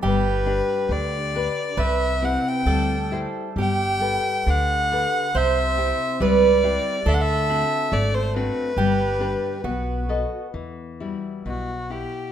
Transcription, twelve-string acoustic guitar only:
\new Staff \with { instrumentName = "Twelve-string acoustic guitar" } { \time 2/4 \key g \major \tempo 4 = 68 g'2 | b'4 a'4 | g'2 | c''4 b'4 |
a'2 | g'4 fis'4 | \key e \minor r2 | }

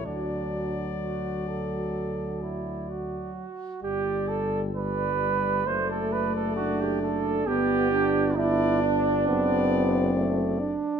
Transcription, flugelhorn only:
\new Staff \with { instrumentName = "Flugelhorn" } { \time 4/4 \key d \major \tempo 4 = 66 d'4 fis'8 a'4 e'8 fis'4 | \key g \major g'8 a'8 b'4 c''16 a'16 b'16 a'16 fis'16 g'16 a'8 | g'4 d'2~ d'8 r8 | }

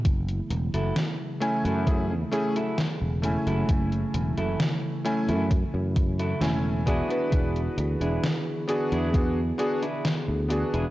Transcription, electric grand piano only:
\new Staff \with { instrumentName = "Electric grand piano" } { \time 4/4 \key fis \minor \tempo 4 = 66 r4. <a cis' e' gis''>8 <a cis' e' gis'>16 r16 <a cis' e' gis'>16 r8. <a cis' e' gis''>8~ | <a cis' e' gis''>4. <a cis' e' gis''>8 r4 <a cis' e' gis''>8 <b d' fis' gis'>16 <b d' fis' b'>16~ | <b d' fis' b'>4. <b d' fis' gis'>8 <b d' fis' gis'>16 r16 <b d' fis' gis'>16 r8. <b d' fis' gis'>8 | }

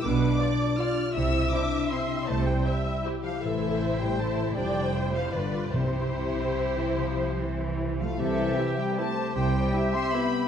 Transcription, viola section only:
\new Staff \with { instrumentName = "Viola section" } { \time 3/4 \key c \major \tempo 4 = 155 b'4 d''4 d''4 | e''2. | c''4 e''4 g'4 | a'4 c''2 |
d''4 c''4 b'4 | c''2.~ | c''2~ c''8 r8 | r4 <e' g'>4 <e' g'>4 |
r4 <e' g'>4 <e' g'>4 | }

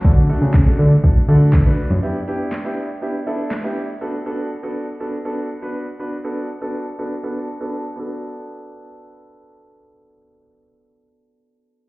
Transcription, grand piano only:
\new Staff \with { instrumentName = "Grand piano" } { \time 4/4 \key b \minor \tempo 4 = 121 <a d' fis' a'>16 r16 <a d' fis' a'>8 r16 <a d' fis' a'>8 r16 <a d' fis' a'>16 r16 <a d' fis' a'>8 r16 <a d' fis' b'>8 r16 | <b d' e' g'>16 r16 <b d' e' g'>8 r16 <b d' e' g'>8 r16 <b d' e' g'>16 r16 <b d' e' a'>8 r16 <b d' e' g'>8 r16 | <b d' fis' a'>16 r16 <b d' fis' a'>8 r16 <b d' fis' a'>8 r16 <b d' fis' a'>16 r16 <b d' fis' a'>8 r16 <b d' fis' b'>8 r16 | <b d' fis' b'>16 r16 <b d' fis' a'>8 r16 <b d' fis' a'>8 r16 <b d' fis' a'>16 r16 <b d' fis' a'>8 r16 <b d' fis' a'>8 r16 |
<b d' fis' a'>1~ | <b d' fis' a'>1 | }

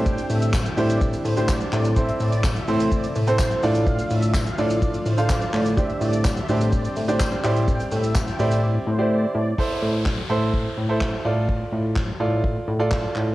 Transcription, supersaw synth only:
\new Staff \with { instrumentName = "Supersaw synth" } { \time 4/4 \key a \minor \tempo 4 = 126 g''8 e''8 r16 g''16 r16 d''16 r8 c''8 d''16 r16 d''16 r16 | e''8 d''8 r16 e''16 r16 c''16 d''16 r8 c''8 r8. | f''8 e''8 r16 f''16 r16 d''16 r8 c''8 d''16 r16 d''16 r16 | e''8 d''8 r16 e''16 r16 c''16 d''16 r8 c''8 r8. |
g''8 e''8 r16 g''16 r16 d''16 r8 c''8 d''16 r16 d''16 r16 | r1 | r1 | }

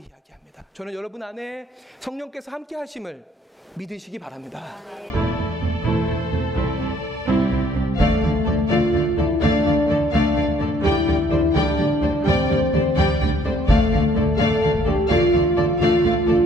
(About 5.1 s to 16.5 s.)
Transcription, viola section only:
\new Staff \with { instrumentName = "Viola section" } { \time 12/8 \key d \minor \tempo 4. = 84 <a e'>8 <a e'>8 <a c'>8 <a e'>8 <a e'>8 <a c'>8 <c' e'>8 <c' e'>8 r8 <c' e'>8 <c' e'>8 <c' d'>8 | a8 a8 a8 a8 a8 a8 a8 a8 a8 a8 a8 a8 | g8 g8 g8 g8 g8 g8 g8 g8 g8 g8 g8 g8 | a8 a8 a8 a8 a8 a8 a8 a8 a8 a8 a8 a8 | }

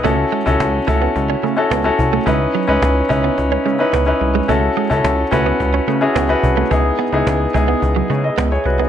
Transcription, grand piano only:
\new Staff \with { instrumentName = "Grand piano" } { \time 4/4 \key a \lydian \tempo 4 = 108 <cis' e' fis' a'>8 r16 <cis' e' fis' a'>8 r16 <cis' e' fis' a'>4 r16 <cis' e' fis' a'>8 <cis' e' fis' a'>8 r16 | <cis' dis' e' b'>8 r16 <cis' dis' e' b'>8 r16 <cis' dis' e' b'>4 r16 <cis' dis' e' b'>8 <cis' dis' e' b'>8 r16 | <cis' e' fis' a'>8 r16 <cis' e' fis' a'>8 r16 <cis' e' fis' b'>4 r16 <cis' e' fis' gis'>8 <cis' e' fis' b'>8 r16 | <b dis' e' gis'>8 r16 <b dis' e' gis'>8 r16 <b dis' e' gis'>4 r16 <gis' dis''>8 <gis' cis''>16 <fis' b'>16 <dis' gis'>16 | }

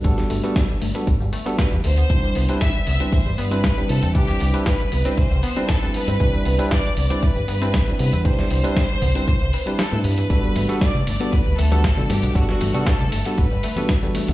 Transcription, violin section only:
\new Staff \with { instrumentName = "Violin section" } { \time 4/4 \key c \lydian \tempo 4 = 117 r2. b'8 c''8~ | c''4 e''8 e''8 c''8 b'4 a'8 | g'4 b'4 c''4 a'8 b'8~ | b'4 d''8 d''8 b'4. b'8 |
c''2. a'8 b'8~ | b'4 d''8 d''8 b'8 a'4 g'8 | fis'4 a'4 b'4. r8 | }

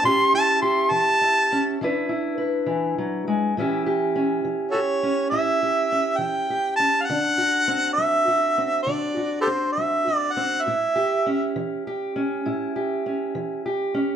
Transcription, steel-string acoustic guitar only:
\new Staff \with { instrumentName = "Steel-string acoustic guitar" } { \time 12/8 \key a \mixolydian \tempo 4. = 68 << { <cis' e' g'>8 e'8 g'4 e'8 cis'8 <d' e' b'>8 e'8 b'2 | <e cis' e' g'>8 g'8 cis'4 g'8 cis'8 e'8 g'8 cis'4 g'8 cis'8 | d'8 fis'8 c'4 fis'8 c'8 d'8 fis'8 c'4 fis'8 c'8 | e'8 g'8 cis'4 g'8 cis'8 e'8 g'8 cis'4 g'8 cis'8 | } \\ { a,4 r8 e4 r8 e4 r8 e8 fis8 gis8 | a,4 r8 e4 r8 a,4 r8 e4 r8 | d4 r8 fis4 r8 d4 r8 fis4 r8 | a,4 r8 e4 r8 a,4 r8 e4 r8 | } >> }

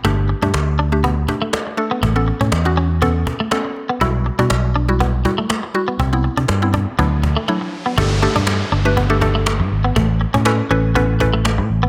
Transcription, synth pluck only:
\new Staff \with { instrumentName = "Synth pluck" } { \time 4/4 \key g \major \tempo 4 = 121 <a d' g'>8 r16 <a d' g'>8. r16 <a d' g'>8 r16 <a d' g'>8. r16 <a d' a'>8 | r16 <b cis' a'>8. r16 <b cis' fis'>8 r16 <b cis' a'>8. r16 <b cis' a'>8. r16 | <g e' fis'>8 r16 <g e' fis'>8. r16 <g e' fis'>8 r16 <g e' fis'>8. r16 <g e' fis'>8 | r16 <b c' e'>8. r16 <b c' e'>8 r16 <fis d' e'>8. r16 <fis d' e'>8. r16 |
<a d' g' a'>8 <a d' g' a'>4 r16 <a d' g' b'>8 <a d' g' a'>16 <a d' g' a'>4. | r4 <cis' e' a' b'>8 <cis' e' a' b'>8 <cis' e' a' b'>8 <cis' e' a' b'>4~ <cis' e' a' b'>16 r16 | }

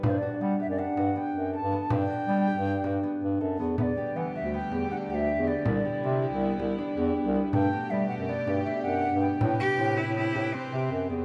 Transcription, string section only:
\new Staff \with { instrumentName = "String section" } { \time 5/4 \key g \major \tempo 4 = 160 << { r1 r4 | r1 r4 | <g a g'>1~ <g a g'>4 | <b e'>1~ <b e'>4 |
<b, a g'>1~ <b, a g'>4 | <c g' b'>1~ <c g' b'>4 | } \\ { r1 r4 | r1 r4 | d1~ d4~ | d1~ d4 |
r1 r4 | r1 r4 | } >> }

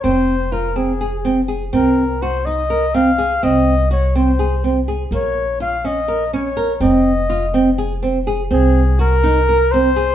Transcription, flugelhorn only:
\new Staff \with { instrumentName = "Flugelhorn" } { \time 7/8 \key f \phrygian \tempo 4 = 124 c''4 bes'8 aes'4. r8 | bes'4 c''8 ees''4 f''4 | ees''4 des''8 c''4. r8 | des''4 f''8 ees''4 des''4 |
ees''2 r4. | aes'4 bes'4. c''4 | }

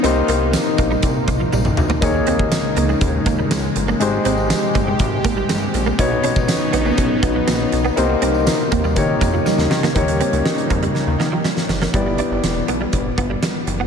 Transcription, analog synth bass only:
\new Staff \with { instrumentName = "Analog synth bass" } { \clef bass \time 4/4 \key ees \mixolydian \tempo 4 = 121 c,8 c,8. r16 bes,,8 c,8 c,8 bes,,8 d,8 | ees,8 ees,8. r16 des,8 ees,8 ees,8 des,8 g,,8 | aes,,8 aes,,8. r16 g,,8 aes,,8 aes,,8 g,,8 bes,,8 | b,,8 b,,8. r16 bes,,8 b,,8 b,,8 bes,,8 b,,8 |
c,8 c,8. r16 ees,8 ees8 f,8 ees,16 ees,16 ees8 | ees,8. des,16 r8 f,8 r16 ees,16 ees8 r8 ges,,8 | g,,8. g,,16 e,,8 b,,8 g,,8 g,,8 r8 ges,,8 | }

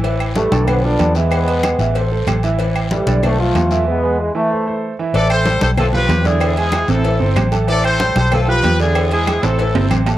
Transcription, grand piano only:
\new Staff \with { instrumentName = "Grand piano" } { \time 4/4 \key a \minor \tempo 4 = 189 <e e' e''>4 <g g' a'>8 <d d' d''>4 <f f' a'>4 <e e' e''>8~ | <e e' e''>8 <gis gis' b'>4 <e e' e''>8 <a a' c''>8 <a a' c''>4 <e e' e''>8 | <e e' e''>4 <g g' a'>8 <d d' d''>4 <f f' a'>4 <e e' e''>8~ | <e e' e''>8 <gis gis' b'>4 <e e' e''>8 <a a' c''>8 <a a' c''>4 <e e' e''>8 |
<e e' e''>4 <g g' g''>4 <a a' a''>8 <f f' f''>4 <d d' d''>8~ | <d d' d''>8 <gis gis' gis''>4 <c c' c''>8 <e e' e''>8 <c c' c''>4 <a a' a''>8 | <e e' e''>4 <g g' g''>4 <a a' a''>8 <f f' f''>4 <d d' d''>8~ | <d d' d''>8 <gis gis' gis''>4 <c c' c''>8 <e e' e''>8 <c c' c''>4 <a a' a''>8 | }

